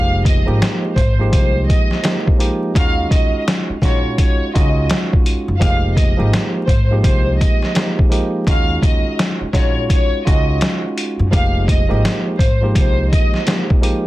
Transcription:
Already playing: upright bass F1, tine electric piano F3 G#3 A#3 D#4 G4, violin section F5
0.25 violin section D#5, kick, closed hi-hat
0.45 upright bass G#1, tine electric piano F3 G#3 A#3 D#4 G4
0.62 snare, closed hi-hat
0.94 upright bass G#1, violin section C5, kick, closed hi-hat
1.19 tine electric piano F3 G#3 A#3 D#4 G4
1.32 upright bass C2, violin section C5, kick, closed hi-hat
1.67 violin section D#5, kick, closed hi-hat
1.91 snare
2.02 tine electric piano F3 G#3 A#3 D#4 G4, snare, closed hi-hat
2.27 kick
2.38 tine electric piano F3 G#3 A#3 D#4 G4, closed hi-hat
2.75 upright bass D#2, tine electric piano G#3 C#4 D#4 F4 F#4, violin section F5, kick, closed hi-hat
3.11 upright bass D#2, violin section D#5, kick, closed hi-hat
3.48 snare, closed hi-hat
3.70 muted upright bass stroke
3.82 upright bass A#1, tine electric piano G#3 C#4 D#4 F4 F#4, violin section C#5, kick, snare, closed hi-hat
4.18 violin section C#5, kick, closed hi-hat
4.54 upright bass C#2, tine electric piano G#3 C#4 D#4 F4 F#4, violin section D#5, kick, closed hi-hat
4.89 snare, closed hi-hat
5.13 kick
5.26 closed hi-hat
5.48 upright bass F#2
5.59 upright bass F1, tine electric piano F3 G#3 A#3 D#4 G4, violin section F5, kick, closed hi-hat
5.96 violin section D#5, kick, closed hi-hat
6.17 upright bass G#1, tine electric piano F3 G#3 A#3 D#4 G4
6.33 snare, closed hi-hat
6.66 upright bass G#1, violin section C5, kick, closed hi-hat
6.90 tine electric piano F3 G#3 A#3 D#4 G4
7.03 upright bass C2, violin section C5, kick, closed hi-hat
7.39 violin section D#5, kick, closed hi-hat
7.62 snare
7.74 tine electric piano F3 G#3 A#3 D#4 G4, snare, closed hi-hat
7.99 kick
8.09 tine electric piano F3 G#3 A#3 D#4 G4, closed hi-hat
8.47 upright bass D#2, tine electric piano G#3 C#4 D#4 F4 F#4, violin section F5, kick, closed hi-hat
8.82 upright bass D#2, violin section D#5, kick, closed hi-hat
9.19 snare, closed hi-hat
9.41 muted upright bass stroke
9.53 upright bass A#1, tine electric piano G#3 C#4 D#4 F4 F#4, violin section C#5, kick, snare, closed hi-hat
9.90 violin section C#5, kick, closed hi-hat
10.25 upright bass C#2, tine electric piano G#3 C#4 D#4 F4 F#4, violin section D#5, kick, closed hi-hat
10.61 snare, closed hi-hat
10.98 closed hi-hat
11.19 upright bass F#2
11.31 upright bass F1, tine electric piano F3 G#3 A#3 D#4 G4, violin section F5, kick, closed hi-hat
11.68 violin section D#5, kick, closed hi-hat
11.88 upright bass G#1, tine electric piano F3 G#3 A#3 D#4 G4
12.05 snare, closed hi-hat
12.37 upright bass G#1, violin section C5, kick, closed hi-hat
12.62 tine electric piano F3 G#3 A#3 D#4 G4
12.75 upright bass C2, violin section C5, kick, closed hi-hat
13.10 violin section D#5, kick, closed hi-hat
13.34 snare
13.45 tine electric piano F3 G#3 A#3 D#4 G4, snare, closed hi-hat
13.70 kick
13.81 tine electric piano F3 G#3 A#3 D#4 G4, closed hi-hat

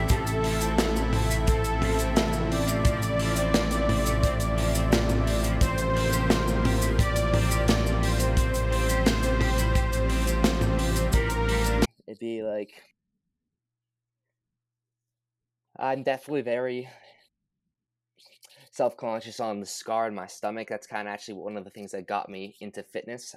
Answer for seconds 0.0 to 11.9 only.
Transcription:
Already playing: analog synth pad C3 A3 E4
0.09 analog synth bass A1, analog synth pad F3, overdriven electric guitar F3, supersaw synth A4, kick, closed hi-hat, cabasa
0.27 closed hi-hat, cabasa
0.44 overdriven electric guitar F3, open hi-hat
0.61 overdriven electric guitar C4, closed hi-hat, cabasa
0.78 overdriven electric guitar F3, snare, closed hi-hat, cabasa
0.96 cabasa
1.13 overdriven electric guitar C4, mid tom, open hi-hat
1.31 overdriven electric guitar A3, closed hi-hat, cabasa
1.47 overdriven electric guitar C4, supersaw synth A4, kick, closed hi-hat, cabasa
1.64 closed hi-hat, cabasa
1.82 overdriven electric guitar F3, mid tom, open hi-hat
1.99 overdriven electric guitar C4, closed hi-hat, cabasa
2.16 overdriven electric guitar F3, snare, closed hi-hat, cabasa
2.33 cabasa
2.51 overdriven electric guitar C4, supersaw synth D5, open hi-hat
2.68 overdriven electric guitar F3, closed hi-hat, cabasa
2.85 overdriven electric guitar F3, kick, closed hi-hat, cabasa
3.02 closed hi-hat, cabasa
3.19 overdriven electric guitar F3, open hi-hat
3.36 overdriven electric guitar C4, closed hi-hat, cabasa
3.54 overdriven electric guitar F3, snare, closed hi-hat, cabasa
3.71 closed hi-hat, cabasa
3.89 overdriven electric guitar C4, mid tom, open hi-hat
4.06 overdriven electric guitar A3, closed hi-hat, cabasa
4.23 overdriven electric guitar C4, kick, closed hi-hat, cabasa
4.40 closed hi-hat, cabasa
4.58 overdriven electric guitar F3, open hi-hat
4.75 overdriven electric guitar C4, closed hi-hat, cabasa
4.92 overdriven electric guitar F3, snare, closed hi-hat, cabasa
5.09 mid tom, cabasa
5.27 overdriven electric guitar C4, open hi-hat
5.44 overdriven electric guitar F3, closed hi-hat, cabasa
5.61 analog synth bass A1, analog synth pad G3 A#3, overdriven electric guitar C4, supersaw synth C5, kick, closed hi-hat, cabasa
5.78 closed hi-hat, cabasa
5.96 overdriven electric guitar C4, open hi-hat
6.13 overdriven electric guitar G4, closed hi-hat, cabasa
6.30 overdriven electric guitar C4, snare, closed hi-hat, cabasa
6.48 cabasa
6.65 overdriven electric guitar G4, mid tom, open hi-hat
6.82 overdriven electric guitar E4, closed hi-hat, cabasa
6.99 overdriven electric guitar G4, supersaw synth D5, kick, closed hi-hat, cabasa
7.16 closed hi-hat, cabasa
7.34 overdriven electric guitar C4, mid tom, open hi-hat
7.51 overdriven electric guitar G4, closed hi-hat, cabasa
7.68 overdriven electric guitar C4, snare, closed hi-hat, cabasa
7.86 cabasa
8.02 overdriven electric guitar G4, supersaw synth C5, open hi-hat
8.20 overdriven electric guitar C4, closed hi-hat, cabasa
8.37 analog synth pad C4, overdriven electric guitar C4, kick, closed hi-hat, cabasa
8.54 closed hi-hat, cabasa
8.72 overdriven electric guitar C4, open hi-hat
8.89 overdriven electric guitar G4, closed hi-hat, cabasa
9.06 overdriven electric guitar C4, snare, closed hi-hat, cabasa
9.23 closed hi-hat, cabasa
9.41 overdriven electric guitar G4, mid tom, open hi-hat
9.58 overdriven electric guitar E4, closed hi-hat, cabasa
9.75 overdriven electric guitar G4, kick, closed hi-hat, cabasa
9.93 closed hi-hat, cabasa
10.10 overdriven electric guitar C4, open hi-hat
10.27 overdriven electric guitar G4, closed hi-hat, cabasa
10.44 overdriven electric guitar C4, snare, closed hi-hat, cabasa
10.61 mid tom, cabasa
10.79 overdriven electric guitar G4, open hi-hat
10.96 overdriven electric guitar C4, closed hi-hat, cabasa
11.13 analog synth bass A1, analog synth pad D3 A#3 F4, overdriven electric guitar G3, supersaw synth A#4, kick, closed hi-hat, cabasa
11.30 closed hi-hat, cabasa
11.48 overdriven electric guitar G3, open hi-hat
11.64 overdriven electric guitar D4, closed hi-hat, cabasa
11.82 overdriven electric guitar G3, snare, closed hi-hat, cabasa

